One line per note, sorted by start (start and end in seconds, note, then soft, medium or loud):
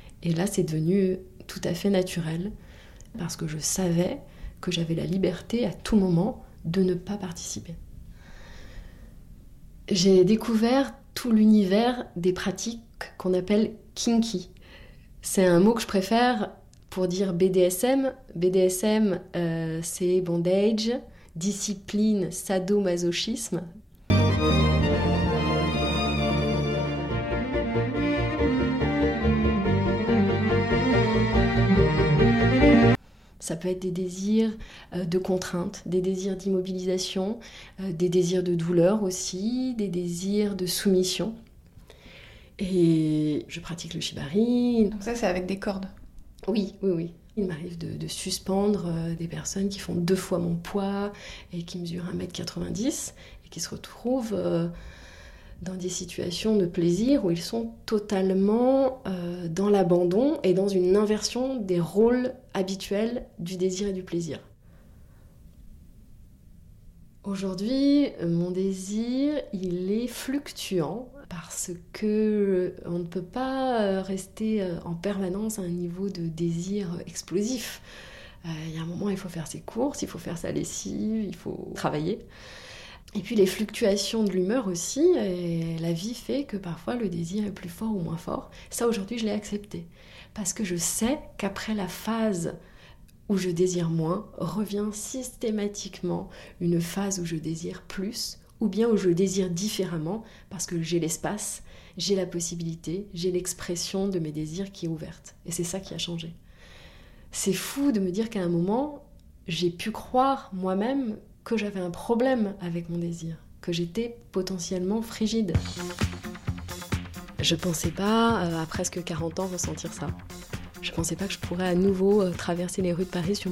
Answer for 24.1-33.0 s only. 24.10 24.37 G1 medium
24.10 24.37 G2 medium
24.10 24.28 D6 medium
24.18 24.27 A#3 soft
24.18 24.29 D#4 soft
24.18 24.29 A#4 soft
24.28 24.40 G3 soft
24.28 24.40 A#3 soft
24.28 24.39 G4 soft
24.28 24.40 D#5 soft
24.28 24.34 C6 medium
24.38 24.81 D#2 medium
24.38 24.82 D#2 medium
24.38 24.49 D#3 medium
24.38 24.49 D#4 soft
24.38 24.49 C5 soft
24.38 24.60 D#6 medium
24.49 24.61 G3 soft
24.49 24.61 C4 soft
24.49 24.60 G4 soft
24.49 24.60 D#5 soft
24.59 24.71 D#3 soft
24.59 24.71 D#4 soft
24.59 24.71 C5 soft
24.59 24.82 C6 medium
24.70 24.82 G3 soft
24.70 24.82 C4 soft
24.70 24.82 G4 soft
24.70 24.82 D#5 soft
24.81 25.26 F1 medium
24.81 25.26 F2 soft
24.81 24.92 D3 soft
24.81 24.92 D4 soft
24.81 24.92 D5 soft
24.81 24.92 F5 soft
24.81 24.86 A#5 medium
24.93 25.04 F3 soft
24.93 25.04 F4 soft
24.93 25.04 A#4 soft
24.93 25.02 D5 soft
24.93 25.15 A5 medium
25.04 25.15 D3 soft
25.04 25.15 D4 soft
25.04 25.13 D5 soft
25.04 25.15 F5 soft
25.14 25.26 F3 soft
25.14 25.25 F4 soft
25.14 25.26 A#4 soft
25.14 25.26 D5 soft
25.14 25.26 A#5 medium
25.25 25.72 D#2 soft
25.25 25.72 D#2 medium
25.25 25.36 D#3 soft
25.25 25.36 F4 soft
25.25 25.36 C5 soft
25.25 25.36 F5 soft
25.25 25.37 A5 medium
25.36 25.48 F3 soft
25.36 25.48 D#4 soft
25.36 25.49 A4 soft
25.36 25.49 D#5 soft
25.36 25.71 C6 medium
25.48 25.60 D#3 soft
25.48 25.60 F4 soft
25.48 25.60 C5 soft
25.48 25.60 F5 soft
25.60 25.72 F3 soft
25.60 25.72 D#4 soft
25.60 25.72 A4 soft
25.60 25.72 D#5 soft
25.71 26.89 D2 soft
25.71 25.82 D3 soft
25.71 25.82 F4 soft
25.71 25.83 D5 soft
25.71 25.83 F5 soft
25.71 26.18 D#6 medium
25.83 25.95 F3 soft
25.83 25.95 D4 soft
25.83 25.95 A#4 soft
25.83 25.94 D5 soft
25.94 26.06 D3 soft
25.94 26.06 F4 soft
25.94 26.06 D5 soft
25.94 26.07 F5 soft
26.06 26.18 F3 soft
26.06 26.18 D4 soft
26.06 26.18 A#4 soft
26.06 26.17 D5 soft
26.17 26.29 D3 soft
26.17 26.29 F4 soft
26.17 26.28 D5 soft
26.17 26.29 F5 soft
26.17 26.87 D6 medium
26.29 26.41 F3 soft
26.29 26.41 D4 soft
26.29 26.41 A#4 soft
26.29 26.40 D5 soft
26.40 26.52 D3 soft
26.40 26.52 F4 soft
26.40 26.51 D5 soft
26.40 26.53 F5 soft
26.52 26.64 F3 soft
26.52 26.64 D4 soft
26.52 26.64 A#4 soft
26.52 26.62 D5 soft
26.63 26.75 D3 soft
26.63 26.75 F4 soft
26.63 26.74 D5 soft
26.63 26.74 F5 soft
26.75 26.88 F3 soft
26.75 26.88 D4 soft
26.75 26.87 A#4 soft
26.75 26.86 D5 soft
26.87 26.98 D3 soft
26.87 26.98 F4 soft
26.87 26.97 D5 soft
26.87 26.98 F5 soft
26.98 27.09 F3 soft
26.98 27.09 D4 soft
26.98 27.10 A#4 soft
26.98 27.09 D5 soft
27.09 27.18 A#1 soft
27.09 27.40 A#3 medium
27.09 27.92 D4 soft
27.09 27.17 F4 soft
27.09 27.17 A#4 soft
27.09 27.17 D5 soft
27.30 27.39 A#1 soft
27.30 27.38 F4 soft
27.30 27.38 A#4 soft
27.30 27.39 D5 soft
27.43 27.54 C4 medium
27.53 27.61 A#1 medium
27.53 27.57 D4 medium
27.53 27.61 F4 soft
27.53 27.61 A#4 soft
27.53 27.61 D5 soft
27.64 27.85 A#3 medium
27.74 27.83 A#1 soft
27.74 27.82 F4 soft
27.74 27.82 A#4 soft
27.74 27.83 D5 soft
27.86 27.96 C4 medium
27.95 28.04 A#1 soft
27.95 28.27 D4 medium
27.95 28.03 F4 soft
27.95 28.39 F4 medium
27.95 28.03 A#4 soft
27.95 28.04 D5 soft
28.17 28.25 A#1 soft
28.17 28.25 F4 soft
28.17 28.25 A#4 soft
28.17 28.26 D5 soft
28.29 28.33 D#4 medium
28.38 28.46 D2 medium
28.38 28.49 D4 medium
28.38 28.46 F4 soft
28.38 28.46 A#4 soft
28.38 28.80 A#4 soft
28.38 28.47 D5 soft
28.49 28.80 C4 medium
28.59 28.67 D2 soft
28.59 28.67 F4 soft
28.59 28.67 A#4 soft
28.59 28.68 D5 soft
28.80 28.89 D2 medium
28.80 29.12 D4 medium
28.80 28.88 F4 soft
28.80 29.23 G4 medium
28.80 28.88 A#4 soft
28.80 28.89 D5 soft
29.01 29.09 D2 soft
29.01 29.09 F4 soft
29.01 29.09 A#4 soft
29.01 29.10 D5 soft
29.13 29.23 A#3 medium
29.22 29.31 D2 medium
29.22 29.54 A3 medium
29.22 29.30 F4 soft
29.22 29.66 F4 medium
29.22 29.30 A#4 soft
29.22 29.30 D5 soft
29.43 29.52 D2 soft
29.43 29.52 F4 soft
29.43 29.51 A#4 soft
29.43 29.52 D5 soft
29.56 29.64 G3 medium
29.65 29.74 G1 medium
29.65 29.97 G3 medium
29.65 29.73 F4 medium
29.65 29.73 A#4 medium
29.65 30.07 A#4 medium
29.65 29.73 D5 soft
29.86 29.95 G1 soft
29.86 29.94 F4 soft
29.86 29.94 A#4 soft
29.86 29.94 D5 soft
29.98 30.02 A3 medium
30.07 30.16 G1 medium
30.07 30.18 A#3 medium
30.07 30.15 F4 soft
30.07 30.50 G4 medium
30.07 30.15 A#4 medium
30.07 30.16 D5 soft
30.19 30.40 G3 medium
30.28 30.37 G1 medium
30.28 30.36 F4 soft
30.28 30.36 A#4 soft
30.28 30.36 D5 soft
30.40 30.51 A3 medium
30.49 30.59 G1 medium
30.49 30.82 A#3 medium
30.49 30.57 F4 medium
30.49 30.58 A#4 soft
30.49 31.34 A#4 medium
30.49 30.57 D5 soft
30.71 30.80 G1 medium
30.71 30.79 F4 medium
30.71 30.79 A#4 medium
30.71 30.79 D5 medium
30.82 30.93 C4 medium
30.92 31.01 A#1 medium
30.92 31.03 A#3 medium
30.92 31.00 G4 medium
30.92 31.00 A#4 medium
30.92 31.00 D5 medium
31.02 31.34 A3 medium
31.13 31.21 A#1 medium
31.13 31.21 G4 soft
31.13 31.21 A#4 medium
31.13 31.21 D5 soft
31.34 31.42 A#1 medium
31.34 31.66 A#3 medium
31.34 31.76 G4 medium
31.34 31.42 G4 medium
31.34 31.42 A#4 medium
31.34 31.42 D5 medium
31.55 31.63 A#1 medium
31.55 31.63 G4 medium
31.55 31.63 A#4 medium
31.55 31.64 D5 medium
31.68 31.71 G3 medium
31.76 31.84 A#1 medium
31.76 32.08 D#3 medium
31.76 31.84 G4 medium
31.76 31.84 A#4 medium
31.76 32.19 A#4 medium
31.76 31.85 D5 medium
31.97 32.06 A#1 medium
31.97 32.05 G4 medium
31.97 32.05 A#4 medium
31.97 32.06 D5 medium
32.09 32.19 D3 medium
32.18 32.27 A#1 medium
32.18 32.50 A#3 medium
32.18 32.95 G4 medium
32.18 32.26 G4 medium
32.18 32.26 A#4 medium
32.18 32.27 D5 medium
32.39 32.48 A#1 medium
32.39 32.48 G4 medium
32.39 32.48 A#4 medium
32.39 32.47 D5 medium
32.51 32.55 C4 loud
32.60 32.69 A#1 medium
32.60 32.71 D4 medium
32.60 32.68 G4 medium
32.60 32.69 A#4 medium
32.60 32.69 D5 medium
32.72 32.93 A#3 loud
32.82 32.90 A#1 medium
32.82 32.90 G4 medium
32.82 32.90 A#4 medium
32.82 32.90 D5 medium